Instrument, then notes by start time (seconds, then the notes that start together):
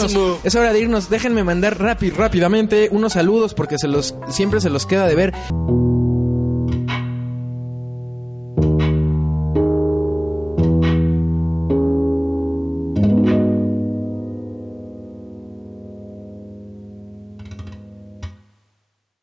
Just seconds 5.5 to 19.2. felt piano
Already playing: E2
5.68 B2
8.57 D#2
9.55 D#4 G#4
10.58 E2
11.70 C#4 G#4
12.96 G#2
13.03 G#3
13.10 B3
13.17 D#4
13.24 F#4
13.31 D#5